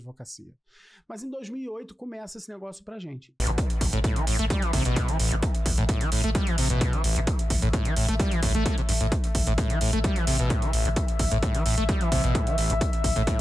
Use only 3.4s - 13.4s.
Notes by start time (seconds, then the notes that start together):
Already playing: E5
3.47 A1 A3, closed hi-hat
3.58 kick, closed hi-hat
3.70 closed hi-hat
3.81 A1, kick, open hi-hat
3.93 A1 A2, closed hi-hat
4.04 A2, kick, closed hi-hat
4.16 E3, closed hi-hat
4.27 A1 A2, open hi-hat
4.39 A1 A3, closed hi-hat
4.50 G3, kick, closed hi-hat
4.62 E3, closed hi-hat
4.73 A1 C3, kick, open hi-hat
4.85 A1 B2, closed hi-hat
4.96 kick, closed hi-hat
5.08 E3, closed hi-hat
5.19 A1, open hi-hat
5.31 A1 A3, closed hi-hat
5.43 kick, closed hi-hat
5.55 closed hi-hat
5.66 A1, kick, open hi-hat
5.78 A1 A2, closed hi-hat
5.89 A2, kick, closed hi-hat
6.01 E3, closed hi-hat
6.12 A1 A2, open hi-hat
6.24 A1 A3, closed hi-hat
6.35 G3, kick, closed hi-hat
6.47 E3, closed hi-hat
6.58 A1 C3, open hi-hat
6.70 A1 B2, closed hi-hat
6.81 kick, closed hi-hat
6.93 E3, closed hi-hat
7.04 A1, open hi-hat
7.16 A1 A3, closed hi-hat
7.27 kick, closed hi-hat
7.39 closed hi-hat
7.50 A1, kick, open hi-hat
7.62 A1 A2, closed hi-hat
7.73 A2, kick, closed hi-hat
7.85 E3, closed hi-hat
7.96 A1 A2, open hi-hat
8.08 A1 A3, closed hi-hat
8.19 G3, kick, closed hi-hat
8.31 E3, closed hi-hat
8.43 A1 A2, kick, open hi-hat
8.55 A1 A3, closed hi-hat
8.66 A3, kick, closed hi-hat
8.78 C3, closed hi-hat
8.89 A1 G2, open hi-hat
9.01 A1 A2, closed hi-hat
9.12 kick, closed hi-hat
9.24 closed hi-hat
9.35 A1, kick, open hi-hat
9.47 A1 A2, closed hi-hat
9.58 A2, kick, closed hi-hat
9.70 E3, closed hi-hat
9.81 A1 A2, open hi-hat
9.93 A1 A3, closed hi-hat
10.04 G3, kick, closed hi-hat
10.16 E3, closed hi-hat
10.27 A1 C3, open hi-hat
10.39 A1 B2, closed hi-hat
10.50 A2, kick, closed hi-hat
10.62 E3, closed hi-hat
10.73 A1, open hi-hat
10.85 A1 A3, closed hi-hat
10.96 kick, closed hi-hat
11.08 closed hi-hat
11.19 A1, kick, open hi-hat
11.31 A1 A2, closed hi-hat
11.43 A2, kick, closed hi-hat
11.55 E3, closed hi-hat
11.66 A1 A2, open hi-hat
11.78 A1 A3, closed hi-hat
11.89 G3, kick, closed hi-hat
12.01 E3, closed hi-hat
12.12 A1 C3, kick, open hi-hat
12.24 A1 B2, closed hi-hat
12.35 A2, kick, closed hi-hat
12.47 E3, closed hi-hat
12.58 A1, open hi-hat
12.70 A1 A3, closed hi-hat
12.81 kick, closed hi-hat
12.93 closed hi-hat
13.04 A1, kick, open hi-hat
13.16 A1 A2, closed hi-hat
13.27 A2, kick, closed hi-hat